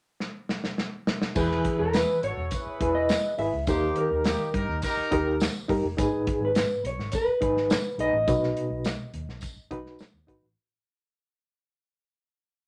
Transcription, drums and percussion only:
0.20 snare
0.49 snare
0.64 snare
0.78 snare
1.07 snare
1.22 snare
1.35 kick, crash, tambourine
1.51 snare
1.65 kick, closed hi-hat
1.93 snare, closed hi-hat, tambourine
2.23 closed hi-hat
2.51 kick, closed hi-hat, tambourine
2.81 kick, closed hi-hat
3.09 snare, closed hi-hat, tambourine
3.38 open hi-hat
3.67 kick, closed hi-hat, tambourine
3.96 closed hi-hat
4.24 snare, closed hi-hat, tambourine
4.54 kick, closed hi-hat
4.82 kick, closed hi-hat, tambourine
5.12 kick, closed hi-hat
5.40 snare, closed hi-hat, tambourine
5.69 kick, open hi-hat
5.98 kick, closed hi-hat, tambourine
6.27 kick, closed hi-hat
6.55 snare, closed hi-hat, tambourine
6.85 closed hi-hat
6.99 snare
7.12 kick, closed hi-hat, tambourine
7.42 kick, closed hi-hat
7.57 snare
7.70 snare, closed hi-hat, tambourine
7.99 closed hi-hat
8.28 kick, closed hi-hat, tambourine
8.43 snare
8.57 closed hi-hat
8.84 snare, closed hi-hat, tambourine
9.14 closed hi-hat
9.29 snare
9.41 kick, closed hi-hat, tambourine
9.71 kick, closed hi-hat
9.86 snare
9.99 snare, closed hi-hat, tambourine
10.28 kick, closed hi-hat

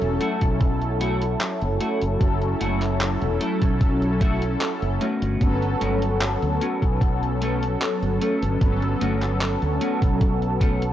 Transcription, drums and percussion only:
0.02 closed hi-hat
0.21 closed hi-hat
0.41 kick, closed hi-hat
0.61 kick, closed hi-hat
0.82 closed hi-hat
1.01 closed hi-hat
1.22 closed hi-hat
1.41 clap, closed hi-hat
1.62 closed hi-hat
1.80 closed hi-hat
2.02 closed hi-hat
2.21 kick, closed hi-hat
2.42 closed hi-hat
2.61 closed hi-hat
2.82 clap, closed hi-hat
3.01 clap, closed hi-hat
3.22 closed hi-hat
3.41 closed hi-hat
3.62 kick, closed hi-hat
3.81 kick, closed hi-hat
4.02 closed hi-hat
4.21 kick, closed hi-hat
4.42 closed hi-hat
4.61 clap, closed hi-hat
4.82 closed hi-hat
5.01 closed hi-hat
5.22 closed hi-hat
5.41 kick, closed hi-hat
5.62 closed hi-hat
5.81 closed hi-hat
6.02 closed hi-hat
6.21 clap, closed hi-hat
6.42 closed hi-hat
6.61 closed hi-hat
6.82 kick, closed hi-hat
7.01 kick, closed hi-hat
7.23 closed hi-hat
7.42 closed hi-hat
7.63 closed hi-hat
7.82 clap, closed hi-hat
8.03 closed hi-hat
8.21 closed hi-hat
8.42 closed hi-hat
8.61 kick, closed hi-hat
8.82 closed hi-hat
9.01 closed hi-hat
9.22 clap, closed hi-hat
9.41 clap, closed hi-hat
9.62 closed hi-hat
9.81 closed hi-hat
10.02 kick, closed hi-hat
10.21 kick, closed hi-hat
10.42 closed hi-hat
10.61 kick, closed hi-hat
10.82 closed hi-hat

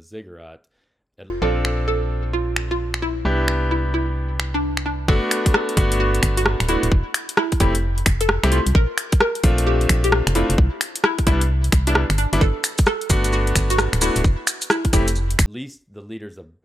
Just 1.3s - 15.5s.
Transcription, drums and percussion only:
1.65 finger snap
2.56 finger snap
2.94 finger snap
3.48 finger snap
4.40 finger snap
4.77 finger snap
5.08 kick
5.31 finger snap, open hi-hat
5.46 kick, closed hi-hat
5.54 cross-stick
5.69 closed hi-hat
5.77 kick, open hi-hat
5.92 closed hi-hat
6.15 closed hi-hat
6.23 finger snap, kick, open hi-hat
6.37 closed hi-hat
6.46 cross-stick
6.60 finger snap, closed hi-hat
6.69 open hi-hat
6.83 closed hi-hat
6.92 kick
7.14 finger snap, open hi-hat
7.29 closed hi-hat
7.37 cross-stick
7.52 kick, closed hi-hat
7.60 kick, open hi-hat
7.75 closed hi-hat
7.98 closed hi-hat
8.06 finger snap, kick, open hi-hat
8.21 closed hi-hat
8.29 cross-stick
8.44 finger snap, closed hi-hat
8.52 open hi-hat
8.67 closed hi-hat
8.75 kick
8.98 finger snap, open hi-hat
9.12 kick, closed hi-hat
9.20 cross-stick
9.35 closed hi-hat
9.44 kick, open hi-hat
9.58 closed hi-hat
9.81 closed hi-hat
9.89 finger snap, kick, open hi-hat
10.04 closed hi-hat
10.12 cross-stick
10.27 finger snap, closed hi-hat
10.35 open hi-hat
10.50 closed hi-hat
10.58 kick
10.81 finger snap, open hi-hat
10.96 closed hi-hat
11.04 cross-stick
11.18 kick, closed hi-hat
11.27 kick, open hi-hat
11.41 closed hi-hat
11.64 closed hi-hat
11.72 finger snap, kick, open hi-hat
11.87 closed hi-hat
11.95 cross-stick
12.10 finger snap, closed hi-hat
12.18 open hi-hat
12.33 closed hi-hat
12.41 kick, maracas
12.64 finger snap, open hi-hat, maracas
12.78 kick, closed hi-hat, maracas
12.86 cross-stick, maracas
13.01 closed hi-hat
13.10 kick, open hi-hat, maracas
13.24 closed hi-hat, maracas
13.33 maracas
13.47 closed hi-hat
13.56 finger snap, kick, open hi-hat, maracas
13.70 closed hi-hat, maracas
13.78 cross-stick, maracas
13.93 finger snap, closed hi-hat
14.01 open hi-hat, maracas
14.16 closed hi-hat, maracas
14.24 kick, maracas
14.47 finger snap, open hi-hat, maracas
14.61 closed hi-hat, maracas
14.70 cross-stick, maracas
14.85 kick, closed hi-hat
14.93 kick, open hi-hat, maracas
15.08 closed hi-hat, maracas
15.16 maracas
15.31 closed hi-hat
15.39 finger snap, kick, open hi-hat, maracas

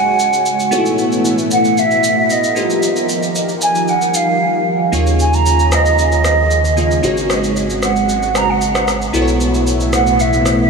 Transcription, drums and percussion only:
0.19 shaker
0.33 shaker
0.46 shaker
0.59 shaker
0.72 shaker
0.86 shaker
0.98 shaker
1.12 shaker
1.25 shaker
1.38 shaker
1.51 shaker
1.65 shaker
1.77 shaker
1.91 shaker
2.04 shaker
2.30 shaker
2.44 shaker
2.56 shaker
2.70 shaker
2.82 shaker
2.96 shaker
3.09 shaker
3.23 shaker
3.35 shaker
3.49 shaker
3.61 shaker
3.75 shaker
3.88 shaker
4.01 shaker
4.14 shaker
4.93 shaker
5.07 shaker
5.19 shaker
5.33 shaker
5.46 shaker
5.59 shaker
5.72 cross-stick, shaker
5.86 shaker
5.98 shaker
6.12 shaker
6.24 cross-stick, shaker
6.51 shaker
6.65 shaker
6.77 shaker
6.91 shaker
7.04 shaker
7.17 shaker
7.30 cross-stick, shaker
7.44 shaker
7.56 shaker
7.70 shaker
7.82 cross-stick, shaker
7.96 shaker
8.09 shaker
8.23 shaker
8.35 cross-stick, shaker
8.61 shaker
8.75 cross-stick, shaker
8.88 cross-stick, shaker
9.02 shaker
9.14 shaker
9.28 shaker
9.40 shaker
9.54 shaker
9.67 shaker
9.80 shaker
9.93 cross-stick, shaker
10.07 shaker
10.20 shaker
10.33 shaker
10.46 cross-stick, shaker

